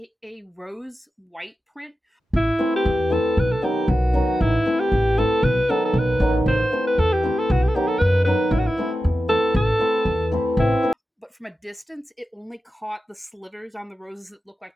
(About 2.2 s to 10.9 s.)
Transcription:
2.33 2.49 A1 medium
2.33 2.71 E4 medium
2.59 3.09 E3 medium
2.59 2.78 A3 medium
2.59 2.78 C4 medium
2.59 2.79 E4 medium
2.76 3.14 G4 medium
2.85 3.16 E2 medium
3.10 3.42 E3 medium
3.10 3.30 A3 soft
3.10 3.30 C4 soft
3.10 3.30 E4 medium
3.10 3.41 A4 medium
3.37 3.53 B1 medium
3.37 3.53 B4 medium
3.52 3.66 A4 medium
3.62 4.12 D#3 medium
3.62 4.13 F#3 soft
3.62 3.82 B3 medium
3.62 3.82 D#4 medium
3.62 3.91 G4 medium
3.88 4.19 B1 medium
3.88 4.43 F#4 medium
4.13 4.45 D#3 medium
4.13 4.45 F#3 medium
4.13 4.33 B3 soft
4.13 4.33 D#4 medium
4.41 4.56 A1 medium
4.41 4.81 E4 medium
4.65 5.16 E3 soft
4.65 4.85 A3 medium
4.65 4.85 C4 soft
4.65 4.85 E4 medium
4.80 5.20 G4 medium
4.92 5.23 A1 medium
5.17 5.48 E3 medium
5.17 5.37 A3 medium
5.17 5.37 C4 medium
5.17 5.37 E4 medium
5.17 5.45 A4 medium
5.43 5.58 B1 medium
5.43 5.72 B4 medium
5.69 6.19 D#3 medium
5.69 6.19 F#3 medium
5.69 5.88 B3 medium
5.69 5.89 D#4 medium
5.69 5.83 A4 medium
5.85 6.00 A4 medium
5.93 6.17 B1 medium
5.99 6.36 B4 medium
6.20 6.43 A1 medium
6.20 6.51 D#3 medium
6.20 6.51 F#3 medium
6.20 6.40 B3 medium
6.20 6.40 D#4 medium
6.46 6.61 A1 medium
6.46 6.84 C5 medium
6.72 7.22 E3 medium
6.72 6.91 A3 medium
6.72 6.91 C4 medium
6.72 6.92 E4 medium
6.87 7.01 B4 medium
6.98 7.29 E2 medium
6.98 7.14 A4 medium
7.13 7.40 G4 medium
7.23 7.54 E3 medium
7.23 7.43 A3 medium
7.23 7.43 C4 medium
7.23 7.43 E4 medium
7.39 7.53 A4 medium
7.50 7.65 B1 medium
7.50 7.65 F#4 medium
7.63 7.70 G4 medium
7.68 7.76 A4 medium
7.75 8.25 D#3 medium
7.75 8.25 F#3 soft
7.75 7.94 B3 medium
7.75 7.95 D#4 medium
7.75 7.89 G4 medium
7.88 8.00 A4 medium
7.98 8.32 F#2 medium
7.98 8.24 B4 loud
8.25 8.57 D#3 medium
8.25 8.57 F#3 medium
8.25 8.46 B3 soft
8.25 8.46 D#4 medium
8.25 8.53 B4 medium
8.51 8.67 A1 medium
8.51 8.61 E4 medium
8.59 8.69 F#4 medium
8.67 8.92 E4 medium
8.77 9.27 E3 medium
8.77 8.97 A3 medium
8.77 8.97 C4 medium
8.77 8.98 E4 medium
9.04 9.35 E2 medium
9.28 9.60 E3 medium
9.28 9.48 A3 soft
9.28 9.48 C4 medium
9.28 9.49 E4 medium
9.28 9.53 A4 loud
9.55 9.70 A1 loud
9.55 10.29 A4 loud
9.79 10.30 E3 medium
9.79 9.99 A3 medium
9.79 10.00 C4 medium
9.79 10.00 E4 medium
10.05 10.36 E2 medium
10.32 10.63 E3 medium
10.32 10.51 A3 medium
10.32 10.51 C4 medium
10.32 10.52 E4 medium
10.57 10.73 A1 medium
10.57 10.93 C4 medium
10.57 10.93 E4 medium
10.83 10.93 E3 medium
10.83 10.93 A3 medium
10.83 10.93 C4 medium
10.83 10.93 E4 medium

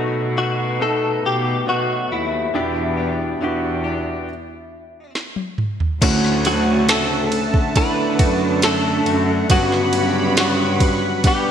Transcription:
0.00 1.19 B2 medium
0.00 0.36 F#3 medium
0.00 0.37 A3 soft
0.00 0.80 B3 medium
0.00 0.37 D#4 medium
0.00 0.81 D#4 medium
0.00 0.35 F#4 medium
0.00 0.37 F#4 medium
0.00 0.82 A4 medium
0.36 0.80 A3 soft
0.36 0.80 D#4 soft
0.36 0.80 F#4 soft
0.36 0.78 F#4 medium
0.80 1.67 B2 medium
0.80 1.66 A3 medium
0.80 1.63 B3 medium
0.80 1.63 D#4 medium
0.80 1.68 D#4 medium
0.80 1.64 A4 medium
0.80 1.22 A4 medium
1.23 1.64 B2 medium
1.23 1.65 G4 medium
1.66 2.08 B2 medium
1.66 2.53 F#3 medium
1.66 2.54 A3 medium
1.66 2.50 B3 medium
1.66 2.50 F#4 medium
1.66 2.13 F#4 medium
1.66 2.55 F#4 medium
1.66 2.50 D#5 medium
2.11 2.51 D#2 medium
2.11 5.12 E4 medium
2.54 3.37 E2 medium
2.54 3.81 B2 medium
2.54 2.98 E3 medium
2.54 2.98 B3 medium
2.54 3.37 D4 medium
2.54 2.98 D4 medium
2.54 3.37 E4 medium
2.54 3.37 G4 medium
2.54 2.96 G4 medium
2.97 3.41 B3 soft
2.97 3.42 D4 soft
2.97 3.41 G4 soft
3.41 4.24 E2 medium
3.41 3.84 E3 medium
3.41 3.85 B3 medium
3.41 4.24 D4 medium
3.41 3.84 D4 medium
3.41 4.25 E4 medium
3.41 4.25 F#4 medium
3.41 3.83 G4 medium
3.84 4.29 B3 soft
3.84 4.29 D4 soft
3.84 4.28 G4 soft
5.15 snare soft
5.36 high tom soft
5.58 mid tom medium
5.80 floor tom medium
6.00 7.93 D2 loud
6.00 7.29 A2 medium
6.00 7.72 C#3 medium
6.00 9.52 D3 medium
6.00 6.85 D3 medium
6.00 6.88 F#3 medium
6.00 6.85 A3 medium
6.00 6.88 A3 medium
6.00 7.72 C#4 medium
6.00 6.85 C#4 medium
6.00 6.90 C#4 medium
6.00 6.91 F#4 medium
6.00 6.85 F#4 medium
6.00 9.45 A4 medium
6.00 11.51 F#5 medium
6.00 9.46 A5 medium
6.00 kick loud
6.00 crash medium
6.00 ride medium
6.24 snare soft
6.45 6.87 F#3 medium
6.45 6.89 F#4 medium
6.45 ride medium
6.88 7.72 D3 medium
6.88 8.62 F#3 medium
6.88 7.71 A3 medium
6.88 8.20 A3 medium
6.88 7.73 A3 medium
6.88 7.72 C#4 medium
6.88 7.72 F#4 medium
6.88 8.19 F#4 medium
6.88 7.72 A4 medium
6.88 snare loud
6.88 ride medium
7.32 ride medium
7.54 kick medium
7.76 9.47 D3 medium
7.76 8.58 A3 medium
7.76 8.60 B3 medium
7.76 8.59 D4 medium
7.76 9.47 D4 medium
7.76 8.59 E4 medium
7.76 8.64 B4 loud
7.76 8.59 C#5 medium
7.76 kick medium
7.76 ride medium
8.19 9.02 F#2 medium
8.19 8.63 A3 soft
8.19 8.63 F#4 medium
8.19 kick medium
8.19 ride medium
8.62 9.06 F#3 medium
8.62 9.46 A3 medium
8.62 9.07 A3 medium
8.62 9.47 A3 medium
8.62 9.46 D4 medium
8.62 9.05 F#4 medium
8.62 9.46 A4 medium
8.62 9.46 C#5 medium
8.62 snare medium
8.62 ride medium
9.06 9.46 F#2 loud
9.06 9.50 A3 soft
9.06 9.50 F#4 medium
9.06 ride medium
9.49 11.51 G2 loud
9.49 10.77 G2 medium
9.49 11.21 C#3 medium
9.49 10.77 D3 medium
9.49 10.32 F#3 medium
9.49 10.34 F#3 medium
9.49 10.36 B3 medium
9.49 10.33 B3 medium
9.49 11.21 C#4 medium
9.49 10.33 F#4 medium
9.49 11.51 F#4 medium
9.49 11.51 B4 medium
9.49 11.51 B5 medium
9.49 kick loud
9.49 ride medium
9.72 snare soft
9.93 ride medium
10.37 11.20 F#3 medium
10.37 11.21 F#3 medium
10.37 11.51 B3 medium
10.37 11.20 B3 medium
10.37 11.20 F#4 medium
10.37 11.27 F#4 medium
10.37 snare loud
10.37 ride medium
10.80 kick medium
10.80 ride medium
11.23 11.51 B2 medium
11.23 11.51 G3 medium
11.23 11.51 B3 medium
11.23 11.51 D4 medium
11.23 11.51 G4 medium
11.23 11.51 F#5 medium
11.23 kick medium
11.23 ride medium

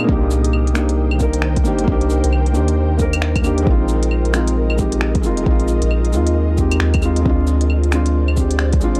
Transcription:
0.00 0.11 A#2 medium
0.00 0.10 C4 medium
0.00 0.09 D#4 medium
0.00 0.11 F4 medium
0.00 0.10 G#4 medium
0.00 0.11 A#4 medium
0.04 3.63 D#3 medium
0.04 0.72 A#3 medium
0.04 0.73 D4 medium
0.04 7.21 A#4 medium
0.04 3.63 G5 medium
0.09 1.66 C2 loud
0.09 0.74 D#4 medium
0.09 0.75 G4 loud
0.09 3.63 C5 medium
0.09 kick loud
0.31 cabasa medium
0.44 closed hi-hat medium
0.53 claves soft
0.67 closed hi-hat soft
0.74 1.17 A#3 medium
0.74 1.18 D4 medium
0.74 1.19 D#4 medium
0.74 finger snap loud
0.74 cabasa medium
0.78 1.20 G4 medium
0.89 closed hi-hat medium
1.11 claves medium
1.18 1.62 A#3 medium
1.18 1.63 D4 medium
1.18 1.64 D#4 medium
1.18 1.64 A#4 medium
1.18 kick medium
1.18 cabasa medium
1.33 closed hi-hat medium
1.42 finger snap loud
1.56 kick loud
1.56 closed hi-hat soft
1.63 1.86 G1 medium
1.63 1.82 A#3 loud
1.63 1.85 D4 medium
1.63 1.86 D#4 medium
1.63 1.87 G4 loud
1.63 cabasa medium
1.79 closed hi-hat medium
1.84 2.22 C2 loud
1.84 2.51 A#3 loud
1.84 2.52 D4 medium
1.84 kick loud
1.89 2.53 D#4 medium
1.89 2.55 G4 loud
2.01 closed hi-hat soft
2.10 cabasa medium
2.24 2.56 C2 loud
2.24 closed hi-hat medium
2.33 claves soft
2.46 closed hi-hat soft
2.52 3.66 D#2 medium
2.52 2.96 A#3 medium
2.52 2.97 D4 medium
2.52 2.98 D#4 medium
2.52 cabasa medium
2.56 2.99 G4 medium
2.68 closed hi-hat medium
2.97 3.40 A#3 medium
2.97 3.42 D4 medium
2.97 3.43 D#4 medium
2.97 3.43 A#4 medium
2.97 kick medium
2.97 cabasa medium
3.13 closed hi-hat medium
3.13 claves medium
3.22 finger snap loud
3.36 kick loud
3.36 closed hi-hat soft
3.36 claves medium
3.42 3.64 A#3 medium
3.42 3.64 D4 medium
3.42 3.65 D#4 medium
3.42 cabasa medium
3.42 claves soft
3.46 3.66 G4 loud
3.58 closed hi-hat medium
3.62 4.30 G#3 loud
3.62 4.31 C4 medium
3.62 9.00 F4 medium
3.62 7.21 D#5 medium
3.67 5.25 A#1 loud
3.67 4.32 D#4 medium
3.67 4.34 F4 loud
3.67 kick loud
3.89 cabasa medium
4.03 closed hi-hat medium
4.11 claves soft
4.25 closed hi-hat soft
4.32 4.75 G#3 medium
4.32 4.76 C4 medium
4.32 4.77 D#4 medium
4.32 4.78 F4 medium
4.32 finger snap loud
4.32 cabasa medium
4.47 closed hi-hat medium
4.70 claves medium
4.77 5.20 G#3 medium
4.77 5.21 C4 medium
4.77 5.22 D#4 medium
4.77 5.22 G4 medium
4.77 kick medium
4.77 cabasa medium
4.92 closed hi-hat medium
5.01 finger snap loud
5.15 kick loud
5.15 closed hi-hat soft
5.22 5.44 F1 medium
5.22 5.41 G#3 loud
5.22 5.44 C4 medium
5.22 5.44 D#4 medium
5.22 cabasa medium
5.26 5.45 F4 loud
5.37 closed hi-hat medium
5.43 5.81 A#1 loud
5.43 6.09 G#3 loud
5.43 6.11 C4 medium
5.43 kick loud
5.48 6.12 D#4 medium
5.48 6.13 F4 loud
5.60 closed hi-hat soft
5.68 cabasa medium
5.82 6.14 A#1 loud
5.82 closed hi-hat medium
5.91 claves soft
6.05 closed hi-hat soft
6.12 6.58 D#2 medium
6.12 6.55 G#3 medium
6.12 6.56 C4 medium
6.12 6.57 D#4 medium
6.12 6.58 F4 medium
6.12 cabasa medium
6.27 closed hi-hat medium
6.56 6.79 D#2 medium
6.56 7.00 G#3 medium
6.56 7.00 C4 medium
6.56 7.01 D#4 medium
6.56 kick medium
6.56 cabasa medium
6.60 7.02 G4 medium
6.71 closed hi-hat medium
6.71 claves medium
6.80 7.24 D#2 loud
6.80 finger snap loud
6.94 kick loud
6.94 closed hi-hat soft
6.94 claves medium
7.01 7.20 G#3 medium
7.01 7.23 C4 medium
7.01 7.24 D#4 medium
7.01 7.24 F4 loud
7.01 cabasa medium
7.01 claves soft
7.16 closed hi-hat medium
7.22 7.88 G#3 loud
7.22 7.90 C4 medium
7.26 8.83 D2 loud
7.26 7.91 D4 medium
7.26 7.92 F4 loud
7.26 9.00 C5 medium
7.26 9.00 D5 medium
7.26 kick loud
7.47 cabasa medium
7.61 closed hi-hat medium
7.70 claves soft
7.83 closed hi-hat soft
7.91 8.34 G#3 medium
7.91 8.35 C4 medium
7.91 8.36 D4 medium
7.91 finger snap loud
7.91 cabasa medium
7.95 8.37 F4 medium
8.06 closed hi-hat medium
8.28 claves soft
8.36 8.78 G#3 medium
8.36 8.80 C4 medium
8.36 8.80 D4 medium
8.36 kick medium
8.36 cabasa medium
8.40 8.81 G4 medium
8.51 closed hi-hat medium
8.59 finger snap loud
8.73 kick loud
8.73 closed hi-hat soft
8.80 9.00 G#1 medium
8.80 8.99 G#3 medium
8.80 9.00 C4 medium
8.80 9.00 D4 medium
8.80 cabasa medium
8.84 9.00 F4 loud
8.95 closed hi-hat medium

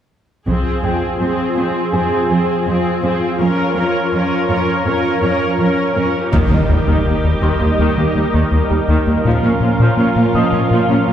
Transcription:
0.47 0.55 F2 soft
0.47 6.29 F3 medium
0.47 0.83 C4 soft
0.47 6.29 F4 medium
0.47 0.83 G#4 soft
0.47 3.36 G#4 soft
0.47 3.36 C5 medium
0.47 taiko soft
0.84 0.92 F2 soft
0.84 1.19 C4 soft
0.84 1.19 G#4 soft
0.84 3.00 G5 soft
1.20 1.28 F2 soft
1.20 1.56 C4 soft
1.20 1.55 G#4 soft
1.56 1.65 F2 soft
1.56 1.92 C4 soft
1.56 1.93 G#4 soft
1.93 2.01 F2 soft
1.93 2.30 C4 soft
1.93 4.09 G#4 soft
1.93 2.30 G#4 soft
1.93 4.09 G#5 soft
2.30 2.38 F2 soft
2.30 2.66 C4 soft
2.30 2.66 G#4 soft
2.67 2.75 F2 soft
2.67 3.02 C4 soft
2.67 3.02 G#4 soft
3.03 3.11 F2 soft
3.03 3.39 C4 soft
3.03 3.39 G#4 soft
3.40 3.48 F2 soft
3.40 3.76 C#4 soft
3.40 6.30 A#4 medium
3.40 3.76 A#4 soft
3.40 6.33 C#5 medium
3.76 3.84 F2 soft
3.76 4.12 C#4 soft
3.76 4.12 A#4 soft
4.13 4.21 F2 soft
4.13 4.48 C#4 soft
4.13 4.49 A#4 soft
4.49 4.57 F2 soft
4.49 4.86 C#4 soft
4.49 4.86 A#4 soft
4.86 4.94 F2 soft
4.86 5.21 C#4 soft
4.86 5.22 A#4 soft
5.22 5.30 F2 soft
5.22 5.59 C#4 soft
5.22 5.59 A#4 soft
5.59 5.67 F2 soft
5.59 5.94 C#4 soft
5.59 5.94 A#4 soft
5.95 6.03 F2 soft
5.95 6.32 C#4 soft
5.95 6.32 A#4 soft
6.31 6.40 D#2 soft
6.31 6.44 D#2 medium
6.31 6.49 D#3 soft
6.31 9.21 G3 medium
6.31 9.21 D#4 medium
6.31 9.21 G4 soft
6.31 11.13 A#4 medium
6.31 9.21 D#5 medium
6.31 taiko soft
6.31 impact soft
6.50 6.58 D#2 soft
6.50 6.62 D#3 medium
6.50 6.58 A#3 soft
6.69 6.76 D#2 soft
6.69 6.80 D#2 soft
6.69 6.76 G3 soft
6.87 6.94 D#2 soft
6.87 6.98 D#2 medium
6.87 7.04 D#3 soft
7.05 7.13 D#2 soft
7.05 7.17 D#3 soft
7.05 7.13 A#3 soft
7.23 7.31 D#2 soft
7.23 7.35 D#2 medium
7.23 7.32 G3 soft
7.42 7.49 D#2 soft
7.42 7.54 D#2 medium
7.42 7.59 D#3 soft
7.42 9.58 C6 soft
7.60 7.68 D#2 soft
7.60 7.72 D#2 soft
7.60 7.68 A#3 soft
7.78 7.86 D#2 soft
7.78 7.90 D#2 medium
7.78 7.97 D#3 soft
7.97 8.04 D#2 soft
7.97 8.08 D#3 soft
7.97 8.05 A#3 soft
8.15 8.22 D#2 soft
8.15 8.27 D#3 soft
8.15 8.24 G3 soft
8.33 8.40 D#2 soft
8.33 8.45 D#2 medium
8.33 8.51 D#3 soft
8.51 8.59 D#2 soft
8.51 8.63 D#2 soft
8.51 8.60 A#3 soft
8.70 8.78 D#2 soft
8.70 8.81 D#2 medium
8.70 8.78 G3 soft
8.88 8.99 D#2 medium
8.88 8.96 D#2 soft
8.88 9.06 D#3 soft
9.07 9.18 D#2 soft
9.07 9.14 D#2 soft
9.07 9.15 A#3 soft
9.23 9.36 A#2 medium
9.23 9.33 A#2 soft
9.23 11.13 F3 medium
9.23 9.43 F3 soft
9.23 11.13 C#4 medium
9.23 11.13 F4 soft
9.23 11.13 F5 medium
9.43 9.51 A#2 soft
9.43 9.54 A#3 soft
9.43 9.51 C#4 soft
9.60 9.72 A#2 soft
9.60 9.69 A#2 soft
9.60 9.70 A#3 soft
9.80 9.91 A#2 medium
9.80 9.88 A#2 soft
9.80 9.98 F3 soft
9.97 10.06 A#2 soft
9.97 10.09 A#3 soft
9.97 10.07 C#4 soft
10.16 10.27 A#2 soft
10.16 10.25 A#2 soft
10.16 10.24 A#3 soft
10.35 10.46 A#2 medium
10.35 10.43 A#2 soft
10.35 10.52 F3 soft
10.35 11.13 D#5 soft
10.35 11.13 D#6 soft
10.53 10.64 A#2 medium
10.53 10.61 A#2 soft
10.53 10.61 C#4 soft
10.71 10.82 A#2 medium
10.71 10.79 A#2 soft
10.71 10.89 F3 soft
10.89 10.98 A#2 soft
10.89 11.00 A#3 soft
10.89 10.97 C#4 soft
11.08 11.13 A#2 soft
11.08 11.13 A#3 soft

